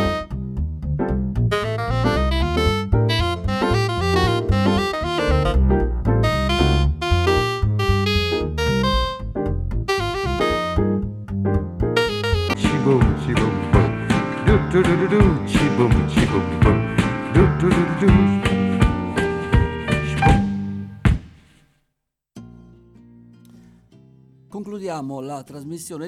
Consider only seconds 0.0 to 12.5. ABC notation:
X:1
M:4/4
L:1/8
Q:"Swing" 1/4=230
K:Fmix
V:1 name="Tenor saxophone"
E z6 z | z3 _A, =A, B, C D | E =E F A2 z2 E | F A, C F G F G _G |
F A, C F G E F D | C F, z4 z E- | E F3 z F2 G- | [K:Cm] G2 z G2 A3 |
z B2 c3 z2 | z3 G F G F E- | E2 z6 | z3 B A B A G |]
V:2 name="Upright piano"
z6 z [G,CFA] | z6 z [G,CFA] | z3 [G,CFA] z2 [A,DGB] z | z3 [G,CFA] z3 [F,B,EG]- |
[F,B,EG]2 z [G,CFA] z3 [B,EAc]- | [B,EAc]2 z [F,B,EG] z2 [G,CFA] z | z2 [A,CE_G] z4 [F,B,E=G] | [K:Cm] z6 z [F,B,EA] |
z6 z [E,A,DG] | z6 z [F,B,EA] | z2 [F,B,EA] z4 [E,A,DG] | z2 [F,B,EA] z4 [G,CFB] |]
V:3 name="Upright bass" clef=bass
F,, z C,,2 E,,2 D,, z | C,,2 B,,, z A,,,2 B,,,2 | C,,2 E,,2 G,,2 A,,2 | F,,2 G,, z A,,2 F,,2 |
A,,2 G,,2 F,, z E,,2 | (3D,, C,, A,,, C,,2 B,,,2 A,,,2 | C,,2 _D,,2 E,,2 F,,2 | [K:Cm] B,,2 A,,2 G,,2 F,,2 |
E,,2 C,,2 B,,, z A,,, z | F,,,2 =A,,, z _A,,, z C,, z | F,,2 G,,2 A,,2 G,,2 | F,,2 B,,2 A,,2 F,,2 |]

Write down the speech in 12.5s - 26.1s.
chi boom, chi boom boom. Do do do do do, chi boom, chi boom boom. Do do do do do. Concludiamo la trasmissione